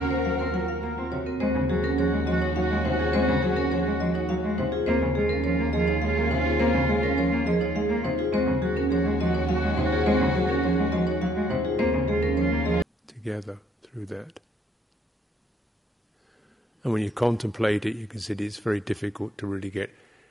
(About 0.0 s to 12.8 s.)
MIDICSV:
0, 0, Header, 1, 7, 480
1, 0, Start_track
1, 0, Tempo, 576923
1, 1169, Time_signature, 3, 2, 24, 8
1, 10669, End_track
2, 0, Start_track
2, 0, Title_t, "Marimba"
2, 0, Program_c, 0, 12
2, 0, Note_on_c, 0, 70, 65
2, 88, Note_on_c, 0, 72, 85
2, 126, Note_off_c, 0, 70, 0
2, 207, Note_on_c, 0, 77, 71
2, 245, Note_off_c, 0, 72, 0
2, 364, Note_off_c, 0, 77, 0
2, 448, Note_on_c, 0, 78, 75
2, 568, Note_on_c, 0, 77, 67
2, 605, Note_off_c, 0, 78, 0
2, 691, Note_on_c, 0, 82, 69
2, 725, Note_off_c, 0, 77, 0
2, 846, Note_off_c, 0, 82, 0
2, 930, Note_on_c, 0, 73, 70
2, 1052, Note_on_c, 0, 70, 64
2, 1086, Note_off_c, 0, 73, 0
2, 1168, Note_on_c, 0, 72, 95
2, 1206, Note_off_c, 0, 70, 0
2, 1325, Note_off_c, 0, 72, 0
2, 1411, Note_on_c, 0, 68, 83
2, 1531, Note_on_c, 0, 70, 93
2, 1566, Note_off_c, 0, 68, 0
2, 1651, Note_on_c, 0, 73, 83
2, 1686, Note_off_c, 0, 70, 0
2, 1806, Note_off_c, 0, 73, 0
2, 1888, Note_on_c, 0, 75, 90
2, 2011, Note_on_c, 0, 73, 84
2, 2045, Note_off_c, 0, 75, 0
2, 2129, Note_on_c, 0, 77, 81
2, 2166, Note_off_c, 0, 73, 0
2, 2285, Note_off_c, 0, 77, 0
2, 2374, Note_on_c, 0, 72, 80
2, 2489, Note_on_c, 0, 68, 81
2, 2527, Note_off_c, 0, 72, 0
2, 2606, Note_on_c, 0, 72, 101
2, 2645, Note_off_c, 0, 68, 0
2, 2764, Note_off_c, 0, 72, 0
2, 2847, Note_on_c, 0, 68, 77
2, 2966, Note_on_c, 0, 70, 98
2, 3005, Note_off_c, 0, 68, 0
2, 3091, Note_on_c, 0, 73, 81
2, 3124, Note_off_c, 0, 70, 0
2, 3246, Note_off_c, 0, 73, 0
2, 3331, Note_on_c, 0, 75, 95
2, 3455, Note_on_c, 0, 73, 78
2, 3486, Note_off_c, 0, 75, 0
2, 3568, Note_on_c, 0, 77, 84
2, 3607, Note_off_c, 0, 73, 0
2, 3725, Note_off_c, 0, 77, 0
2, 3811, Note_on_c, 0, 72, 81
2, 3927, Note_on_c, 0, 68, 86
2, 3966, Note_off_c, 0, 72, 0
2, 4047, Note_on_c, 0, 72, 95
2, 4085, Note_off_c, 0, 68, 0
2, 4204, Note_off_c, 0, 72, 0
2, 4286, Note_on_c, 0, 68, 79
2, 4404, Note_on_c, 0, 70, 93
2, 4444, Note_off_c, 0, 68, 0
2, 4524, Note_on_c, 0, 73, 81
2, 4563, Note_off_c, 0, 70, 0
2, 4683, Note_off_c, 0, 73, 0
2, 4766, Note_on_c, 0, 75, 91
2, 4889, Note_on_c, 0, 73, 78
2, 4924, Note_off_c, 0, 75, 0
2, 5005, Note_on_c, 0, 77, 80
2, 5045, Note_off_c, 0, 73, 0
2, 5164, Note_off_c, 0, 77, 0
2, 5251, Note_on_c, 0, 72, 84
2, 5372, Note_on_c, 0, 68, 82
2, 5406, Note_off_c, 0, 72, 0
2, 5487, Note_on_c, 0, 72, 99
2, 5526, Note_off_c, 0, 68, 0
2, 5644, Note_off_c, 0, 72, 0
2, 5735, Note_on_c, 0, 68, 74
2, 5850, Note_on_c, 0, 70, 94
2, 5887, Note_off_c, 0, 68, 0
2, 5973, Note_on_c, 0, 73, 82
2, 6005, Note_off_c, 0, 70, 0
2, 6127, Note_off_c, 0, 73, 0
2, 6214, Note_on_c, 0, 75, 95
2, 6335, Note_on_c, 0, 73, 81
2, 6367, Note_off_c, 0, 75, 0
2, 6454, Note_on_c, 0, 77, 78
2, 6487, Note_off_c, 0, 73, 0
2, 6607, Note_off_c, 0, 77, 0
2, 6695, Note_on_c, 0, 72, 85
2, 6813, Note_on_c, 0, 68, 87
2, 6847, Note_off_c, 0, 72, 0
2, 6936, Note_on_c, 0, 72, 100
2, 6966, Note_off_c, 0, 68, 0
2, 7088, Note_off_c, 0, 72, 0
2, 7171, Note_on_c, 0, 68, 79
2, 7296, Note_on_c, 0, 70, 98
2, 7326, Note_off_c, 0, 68, 0
2, 7421, Note_on_c, 0, 73, 86
2, 7448, Note_off_c, 0, 70, 0
2, 7569, Note_off_c, 0, 73, 0
2, 7660, Note_on_c, 0, 75, 96
2, 7776, Note_on_c, 0, 73, 83
2, 7809, Note_off_c, 0, 75, 0
2, 7892, Note_on_c, 0, 77, 82
2, 7927, Note_off_c, 0, 73, 0
2, 8046, Note_off_c, 0, 77, 0
2, 8132, Note_on_c, 0, 72, 85
2, 8258, Note_on_c, 0, 68, 87
2, 8286, Note_off_c, 0, 72, 0
2, 8372, Note_on_c, 0, 72, 104
2, 8408, Note_off_c, 0, 68, 0
2, 8526, Note_off_c, 0, 72, 0
2, 8613, Note_on_c, 0, 68, 80
2, 8726, Note_on_c, 0, 70, 100
2, 8767, Note_off_c, 0, 68, 0
2, 8849, Note_on_c, 0, 73, 84
2, 8884, Note_off_c, 0, 70, 0
2, 9005, Note_off_c, 0, 73, 0
2, 9087, Note_on_c, 0, 75, 94
2, 9209, Note_on_c, 0, 73, 87
2, 9244, Note_off_c, 0, 75, 0
2, 9332, Note_on_c, 0, 77, 82
2, 9365, Note_off_c, 0, 73, 0
2, 9486, Note_off_c, 0, 77, 0
2, 9573, Note_on_c, 0, 72, 86
2, 9691, Note_on_c, 0, 68, 85
2, 9726, Note_off_c, 0, 72, 0
2, 9810, Note_on_c, 0, 72, 104
2, 9846, Note_off_c, 0, 68, 0
2, 9965, Note_off_c, 0, 72, 0
2, 10053, Note_on_c, 0, 68, 80
2, 10172, Note_on_c, 0, 70, 97
2, 10207, Note_off_c, 0, 68, 0
2, 10293, Note_on_c, 0, 73, 82
2, 10326, Note_off_c, 0, 70, 0
2, 10447, Note_off_c, 0, 73, 0
2, 10528, Note_on_c, 0, 75, 86
2, 10669, Note_off_c, 0, 75, 0
2, 10669, End_track
3, 0, Start_track
3, 0, Title_t, "Oboe"
3, 0, Program_c, 1, 68
3, 0, Note_on_c, 1, 70, 93
3, 1016, Note_off_c, 1, 70, 0
3, 1177, Note_on_c, 1, 66, 50
3, 1350, Note_off_c, 1, 66, 0
3, 1425, Note_on_c, 1, 66, 63
3, 1599, Note_off_c, 1, 66, 0
3, 1669, Note_on_c, 1, 66, 73
3, 1846, Note_off_c, 1, 66, 0
3, 1922, Note_on_c, 1, 66, 79
3, 2098, Note_off_c, 1, 66, 0
3, 2169, Note_on_c, 1, 66, 91
3, 2346, Note_off_c, 1, 66, 0
3, 2429, Note_on_c, 1, 66, 93
3, 2603, Note_off_c, 1, 66, 0
3, 2678, Note_on_c, 1, 66, 90
3, 2852, Note_off_c, 1, 66, 0
3, 2927, Note_on_c, 1, 66, 86
3, 3102, Note_off_c, 1, 66, 0
3, 3176, Note_on_c, 1, 66, 69
3, 3352, Note_off_c, 1, 66, 0
3, 3427, Note_on_c, 1, 66, 57
3, 3602, Note_off_c, 1, 66, 0
3, 3676, Note_on_c, 1, 66, 46
3, 3852, Note_off_c, 1, 66, 0
3, 4045, Note_on_c, 1, 65, 47
3, 4222, Note_off_c, 1, 65, 0
3, 4299, Note_on_c, 1, 65, 61
3, 4475, Note_off_c, 1, 65, 0
3, 4548, Note_on_c, 1, 65, 70
3, 4725, Note_off_c, 1, 65, 0
3, 4806, Note_on_c, 1, 65, 82
3, 4980, Note_off_c, 1, 65, 0
3, 5055, Note_on_c, 1, 65, 84
3, 5230, Note_off_c, 1, 65, 0
3, 5304, Note_on_c, 1, 65, 92
3, 5480, Note_off_c, 1, 65, 0
3, 5561, Note_on_c, 1, 65, 89
3, 5734, Note_off_c, 1, 65, 0
3, 5810, Note_on_c, 1, 65, 85
3, 5984, Note_off_c, 1, 65, 0
3, 6061, Note_on_c, 1, 65, 69
3, 6235, Note_off_c, 1, 65, 0
3, 6310, Note_on_c, 1, 65, 56
3, 6485, Note_off_c, 1, 65, 0
3, 6561, Note_on_c, 1, 65, 46
3, 6735, Note_off_c, 1, 65, 0
3, 6933, Note_on_c, 1, 66, 50
3, 7108, Note_off_c, 1, 66, 0
3, 7188, Note_on_c, 1, 66, 64
3, 7361, Note_off_c, 1, 66, 0
3, 7436, Note_on_c, 1, 66, 75
3, 7610, Note_off_c, 1, 66, 0
3, 7692, Note_on_c, 1, 66, 80
3, 7864, Note_off_c, 1, 66, 0
3, 7943, Note_on_c, 1, 66, 97
3, 8115, Note_off_c, 1, 66, 0
3, 8195, Note_on_c, 1, 66, 95
3, 8366, Note_off_c, 1, 66, 0
3, 8443, Note_on_c, 1, 66, 96
3, 8616, Note_off_c, 1, 66, 0
3, 8695, Note_on_c, 1, 66, 89
3, 8867, Note_off_c, 1, 66, 0
3, 8941, Note_on_c, 1, 66, 75
3, 9115, Note_off_c, 1, 66, 0
3, 9194, Note_on_c, 1, 66, 64
3, 9367, Note_off_c, 1, 66, 0
3, 9443, Note_on_c, 1, 66, 50
3, 9617, Note_off_c, 1, 66, 0
3, 9816, Note_on_c, 1, 65, 49
3, 9989, Note_off_c, 1, 65, 0
3, 10073, Note_on_c, 1, 65, 66
3, 10244, Note_off_c, 1, 65, 0
3, 10321, Note_on_c, 1, 65, 72
3, 10493, Note_off_c, 1, 65, 0
3, 10573, Note_on_c, 1, 65, 80
3, 10669, Note_off_c, 1, 65, 0
3, 10669, End_track
4, 0, Start_track
4, 0, Title_t, "String section"
4, 0, Program_c, 2, 48
4, 0, Note_on_c, 2, 66, 98
4, 0, Note_on_c, 2, 70, 99
4, 1016, Note_off_c, 2, 66, 0
4, 1016, Note_off_c, 2, 70, 0
4, 1176, Note_on_c, 2, 61, 94
4, 1176, Note_on_c, 2, 66, 92
4, 3899, Note_off_c, 2, 61, 0
4, 3899, Note_off_c, 2, 66, 0
4, 4045, Note_on_c, 2, 61, 91
4, 4047, Note_on_c, 2, 65, 93
4, 6774, Note_off_c, 2, 61, 0
4, 6775, Note_off_c, 2, 65, 0
4, 6933, Note_on_c, 2, 61, 99
4, 6934, Note_on_c, 2, 66, 103
4, 9658, Note_off_c, 2, 61, 0
4, 9658, Note_off_c, 2, 66, 0
4, 9818, Note_on_c, 2, 65, 92
4, 9819, Note_on_c, 2, 61, 97
4, 10669, Note_off_c, 2, 61, 0
4, 10669, Note_off_c, 2, 65, 0
4, 10669, End_track
5, 0, Start_track
5, 0, Title_t, "Vibraphone"
5, 0, Program_c, 3, 11
5, 0, Note_on_c, 3, 61, 85
5, 83, Note_on_c, 3, 72, 66
5, 123, Note_off_c, 3, 61, 0
5, 243, Note_off_c, 3, 72, 0
5, 325, Note_on_c, 3, 70, 83
5, 448, Note_on_c, 3, 65, 66
5, 484, Note_off_c, 3, 70, 0
5, 565, Note_on_c, 3, 70, 69
5, 605, Note_off_c, 3, 65, 0
5, 724, Note_off_c, 3, 70, 0
5, 807, Note_on_c, 3, 65, 62
5, 931, Note_on_c, 3, 66, 71
5, 964, Note_off_c, 3, 65, 0
5, 1050, Note_on_c, 3, 60, 79
5, 1086, Note_off_c, 3, 66, 0
5, 1159, Note_off_c, 3, 60, 0
5, 1169, Note_on_c, 3, 60, 97
5, 1325, Note_off_c, 3, 60, 0
5, 1408, Note_on_c, 3, 66, 85
5, 1526, Note_on_c, 3, 61, 100
5, 1565, Note_off_c, 3, 66, 0
5, 1649, Note_on_c, 3, 68, 80
5, 1684, Note_off_c, 3, 61, 0
5, 1805, Note_off_c, 3, 68, 0
5, 1889, Note_on_c, 3, 66, 100
5, 2011, Note_on_c, 3, 63, 82
5, 2045, Note_off_c, 3, 66, 0
5, 2130, Note_on_c, 3, 66, 82
5, 2166, Note_off_c, 3, 63, 0
5, 2286, Note_off_c, 3, 66, 0
5, 2370, Note_on_c, 3, 63, 82
5, 2487, Note_on_c, 3, 65, 74
5, 2525, Note_off_c, 3, 63, 0
5, 2608, Note_on_c, 3, 60, 97
5, 2644, Note_off_c, 3, 65, 0
5, 2765, Note_off_c, 3, 60, 0
5, 2850, Note_on_c, 3, 66, 79
5, 2972, Note_on_c, 3, 61, 93
5, 3006, Note_off_c, 3, 66, 0
5, 3092, Note_on_c, 3, 68, 80
5, 3126, Note_off_c, 3, 61, 0
5, 3246, Note_off_c, 3, 68, 0
5, 3332, Note_on_c, 3, 66, 93
5, 3450, Note_on_c, 3, 63, 75
5, 3486, Note_off_c, 3, 66, 0
5, 3575, Note_on_c, 3, 66, 83
5, 3605, Note_off_c, 3, 63, 0
5, 3727, Note_off_c, 3, 66, 0
5, 3812, Note_on_c, 3, 63, 80
5, 3931, Note_on_c, 3, 65, 82
5, 3966, Note_off_c, 3, 63, 0
5, 4050, Note_on_c, 3, 60, 94
5, 4086, Note_off_c, 3, 65, 0
5, 4205, Note_off_c, 3, 60, 0
5, 4288, Note_on_c, 3, 68, 75
5, 4411, Note_on_c, 3, 61, 93
5, 4445, Note_off_c, 3, 68, 0
5, 4528, Note_on_c, 3, 70, 78
5, 4566, Note_off_c, 3, 61, 0
5, 4685, Note_off_c, 3, 70, 0
5, 4771, Note_on_c, 3, 68, 96
5, 4888, Note_on_c, 3, 63, 81
5, 4926, Note_off_c, 3, 68, 0
5, 5007, Note_on_c, 3, 68, 74
5, 5045, Note_off_c, 3, 63, 0
5, 5164, Note_off_c, 3, 68, 0
5, 5248, Note_on_c, 3, 63, 85
5, 5364, Note_on_c, 3, 65, 79
5, 5405, Note_off_c, 3, 63, 0
5, 5488, Note_on_c, 3, 60, 99
5, 5523, Note_off_c, 3, 65, 0
5, 5645, Note_off_c, 3, 60, 0
5, 5725, Note_on_c, 3, 68, 80
5, 5847, Note_on_c, 3, 61, 100
5, 5884, Note_off_c, 3, 68, 0
5, 5968, Note_on_c, 3, 70, 80
5, 6004, Note_off_c, 3, 61, 0
5, 6125, Note_off_c, 3, 70, 0
5, 6208, Note_on_c, 3, 68, 97
5, 6330, Note_on_c, 3, 63, 81
5, 6365, Note_off_c, 3, 68, 0
5, 6449, Note_on_c, 3, 68, 80
5, 6485, Note_off_c, 3, 63, 0
5, 6605, Note_off_c, 3, 68, 0
5, 6689, Note_on_c, 3, 63, 81
5, 6807, Note_on_c, 3, 65, 80
5, 6845, Note_off_c, 3, 63, 0
5, 6928, Note_on_c, 3, 60, 101
5, 6964, Note_off_c, 3, 65, 0
5, 7085, Note_off_c, 3, 60, 0
5, 7171, Note_on_c, 3, 66, 78
5, 7292, Note_on_c, 3, 61, 104
5, 7326, Note_off_c, 3, 66, 0
5, 7409, Note_on_c, 3, 68, 85
5, 7446, Note_off_c, 3, 61, 0
5, 7565, Note_off_c, 3, 68, 0
5, 7655, Note_on_c, 3, 66, 99
5, 7774, Note_on_c, 3, 63, 80
5, 7807, Note_off_c, 3, 66, 0
5, 7894, Note_on_c, 3, 66, 84
5, 7927, Note_off_c, 3, 63, 0
5, 8047, Note_off_c, 3, 66, 0
5, 8134, Note_on_c, 3, 63, 86
5, 8256, Note_on_c, 3, 65, 77
5, 8287, Note_off_c, 3, 63, 0
5, 8376, Note_on_c, 3, 60, 99
5, 8407, Note_off_c, 3, 65, 0
5, 8527, Note_off_c, 3, 60, 0
5, 8615, Note_on_c, 3, 66, 82
5, 8732, Note_on_c, 3, 61, 102
5, 8767, Note_off_c, 3, 66, 0
5, 8854, Note_on_c, 3, 68, 80
5, 8886, Note_off_c, 3, 61, 0
5, 9007, Note_off_c, 3, 68, 0
5, 9090, Note_on_c, 3, 66, 97
5, 9211, Note_on_c, 3, 63, 79
5, 9245, Note_off_c, 3, 66, 0
5, 9330, Note_on_c, 3, 66, 86
5, 9366, Note_off_c, 3, 63, 0
5, 9485, Note_off_c, 3, 66, 0
5, 9570, Note_on_c, 3, 63, 85
5, 9689, Note_on_c, 3, 65, 83
5, 9726, Note_off_c, 3, 63, 0
5, 9806, Note_on_c, 3, 60, 101
5, 9845, Note_off_c, 3, 65, 0
5, 9964, Note_off_c, 3, 60, 0
5, 10047, Note_on_c, 3, 68, 79
5, 10169, Note_on_c, 3, 61, 93
5, 10204, Note_off_c, 3, 68, 0
5, 10292, Note_on_c, 3, 70, 78
5, 10325, Note_off_c, 3, 61, 0
5, 10446, Note_off_c, 3, 70, 0
5, 10532, Note_on_c, 3, 68, 92
5, 10669, Note_off_c, 3, 68, 0
5, 10669, End_track
6, 0, Start_track
6, 0, Title_t, "Cello"
6, 0, Program_c, 4, 42
6, 204, Note_on_c, 4, 54, 70
6, 296, Note_off_c, 4, 54, 0
6, 328, Note_on_c, 4, 60, 68
6, 418, Note_off_c, 4, 60, 0
6, 443, Note_on_c, 4, 54, 80
6, 535, Note_off_c, 4, 54, 0
6, 688, Note_on_c, 4, 58, 62
6, 779, Note_off_c, 4, 58, 0
6, 811, Note_on_c, 4, 60, 77
6, 900, Note_off_c, 4, 60, 0
6, 928, Note_on_c, 4, 48, 63
6, 1018, Note_off_c, 4, 48, 0
6, 1171, Note_on_c, 4, 56, 96
6, 1260, Note_off_c, 4, 56, 0
6, 1292, Note_on_c, 4, 49, 81
6, 1381, Note_off_c, 4, 49, 0
6, 1409, Note_on_c, 4, 54, 86
6, 1499, Note_off_c, 4, 54, 0
6, 1648, Note_on_c, 4, 53, 84
6, 1738, Note_off_c, 4, 53, 0
6, 1766, Note_on_c, 4, 56, 78
6, 1857, Note_off_c, 4, 56, 0
6, 1887, Note_on_c, 4, 53, 94
6, 1978, Note_off_c, 4, 53, 0
6, 2130, Note_on_c, 4, 54, 76
6, 2220, Note_off_c, 4, 54, 0
6, 2251, Note_on_c, 4, 56, 95
6, 2340, Note_off_c, 4, 56, 0
6, 2371, Note_on_c, 4, 48, 81
6, 2461, Note_off_c, 4, 48, 0
6, 2612, Note_on_c, 4, 56, 99
6, 2701, Note_off_c, 4, 56, 0
6, 2735, Note_on_c, 4, 49, 83
6, 2823, Note_off_c, 4, 49, 0
6, 2853, Note_on_c, 4, 54, 88
6, 2941, Note_off_c, 4, 54, 0
6, 3091, Note_on_c, 4, 53, 78
6, 3180, Note_off_c, 4, 53, 0
6, 3215, Note_on_c, 4, 56, 80
6, 3303, Note_off_c, 4, 56, 0
6, 3331, Note_on_c, 4, 53, 94
6, 3420, Note_off_c, 4, 53, 0
6, 3576, Note_on_c, 4, 54, 78
6, 3664, Note_off_c, 4, 54, 0
6, 3695, Note_on_c, 4, 56, 93
6, 3783, Note_off_c, 4, 56, 0
6, 3816, Note_on_c, 4, 48, 76
6, 3904, Note_off_c, 4, 48, 0
6, 4056, Note_on_c, 4, 58, 96
6, 4143, Note_off_c, 4, 58, 0
6, 4175, Note_on_c, 4, 49, 83
6, 4263, Note_off_c, 4, 49, 0
6, 4296, Note_on_c, 4, 56, 82
6, 4383, Note_off_c, 4, 56, 0
6, 4535, Note_on_c, 4, 53, 83
6, 4623, Note_off_c, 4, 53, 0
6, 4654, Note_on_c, 4, 58, 77
6, 4742, Note_off_c, 4, 58, 0
6, 4772, Note_on_c, 4, 53, 96
6, 4861, Note_off_c, 4, 53, 0
6, 5013, Note_on_c, 4, 56, 74
6, 5101, Note_off_c, 4, 56, 0
6, 5130, Note_on_c, 4, 58, 93
6, 5220, Note_off_c, 4, 58, 0
6, 5247, Note_on_c, 4, 48, 79
6, 5338, Note_off_c, 4, 48, 0
6, 5487, Note_on_c, 4, 58, 97
6, 5578, Note_off_c, 4, 58, 0
6, 5609, Note_on_c, 4, 49, 80
6, 5699, Note_off_c, 4, 49, 0
6, 5725, Note_on_c, 4, 56, 86
6, 5817, Note_off_c, 4, 56, 0
6, 5970, Note_on_c, 4, 53, 85
6, 6060, Note_off_c, 4, 53, 0
6, 6091, Note_on_c, 4, 58, 82
6, 6181, Note_off_c, 4, 58, 0
6, 6203, Note_on_c, 4, 53, 94
6, 6295, Note_off_c, 4, 53, 0
6, 6447, Note_on_c, 4, 56, 79
6, 6538, Note_off_c, 4, 56, 0
6, 6562, Note_on_c, 4, 58, 91
6, 6655, Note_off_c, 4, 58, 0
6, 6687, Note_on_c, 4, 48, 83
6, 6778, Note_off_c, 4, 48, 0
6, 6925, Note_on_c, 4, 56, 96
6, 7017, Note_off_c, 4, 56, 0
6, 7047, Note_on_c, 4, 49, 81
6, 7138, Note_off_c, 4, 49, 0
6, 7166, Note_on_c, 4, 54, 85
6, 7257, Note_off_c, 4, 54, 0
6, 7409, Note_on_c, 4, 53, 88
6, 7499, Note_off_c, 4, 53, 0
6, 7529, Note_on_c, 4, 56, 83
6, 7619, Note_off_c, 4, 56, 0
6, 7650, Note_on_c, 4, 53, 97
6, 7739, Note_off_c, 4, 53, 0
6, 7892, Note_on_c, 4, 54, 78
6, 7981, Note_off_c, 4, 54, 0
6, 8011, Note_on_c, 4, 56, 100
6, 8101, Note_off_c, 4, 56, 0
6, 8127, Note_on_c, 4, 48, 86
6, 8218, Note_off_c, 4, 48, 0
6, 8370, Note_on_c, 4, 56, 108
6, 8460, Note_off_c, 4, 56, 0
6, 8492, Note_on_c, 4, 49, 87
6, 8581, Note_off_c, 4, 49, 0
6, 8612, Note_on_c, 4, 54, 88
6, 8701, Note_off_c, 4, 54, 0
6, 8850, Note_on_c, 4, 53, 92
6, 8940, Note_off_c, 4, 53, 0
6, 8975, Note_on_c, 4, 56, 85
6, 9063, Note_off_c, 4, 56, 0
6, 9089, Note_on_c, 4, 53, 102
6, 9179, Note_off_c, 4, 53, 0
6, 9330, Note_on_c, 4, 54, 81
6, 9420, Note_off_c, 4, 54, 0
6, 9449, Note_on_c, 4, 56, 94
6, 9539, Note_off_c, 4, 56, 0
6, 9567, Note_on_c, 4, 48, 84
6, 9658, Note_off_c, 4, 48, 0
6, 9810, Note_on_c, 4, 58, 99
6, 9899, Note_off_c, 4, 58, 0
6, 9931, Note_on_c, 4, 49, 81
6, 10020, Note_off_c, 4, 49, 0
6, 10047, Note_on_c, 4, 56, 86
6, 10138, Note_off_c, 4, 56, 0
6, 10287, Note_on_c, 4, 53, 81
6, 10378, Note_off_c, 4, 53, 0
6, 10407, Note_on_c, 4, 58, 77
6, 10498, Note_off_c, 4, 58, 0
6, 10527, Note_on_c, 4, 53, 91
6, 10618, Note_off_c, 4, 53, 0
6, 10669, End_track
7, 0, Start_track
7, 0, Title_t, "Double bass"
7, 0, Program_c, 5, 43
7, 0, Note_on_c, 5, 39, 79
7, 1039, Note_off_c, 5, 39, 0
7, 1172, Note_on_c, 5, 39, 77
7, 3921, Note_off_c, 5, 39, 0
7, 4051, Note_on_c, 5, 39, 78
7, 6801, Note_off_c, 5, 39, 0
7, 6933, Note_on_c, 5, 39, 80
7, 9682, Note_off_c, 5, 39, 0
7, 9818, Note_on_c, 5, 39, 80
7, 10669, Note_off_c, 5, 39, 0
7, 10669, End_track
0, 0, End_of_file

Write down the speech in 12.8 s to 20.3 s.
together through that. And when you contemplate it, you can see it's very difficult to really get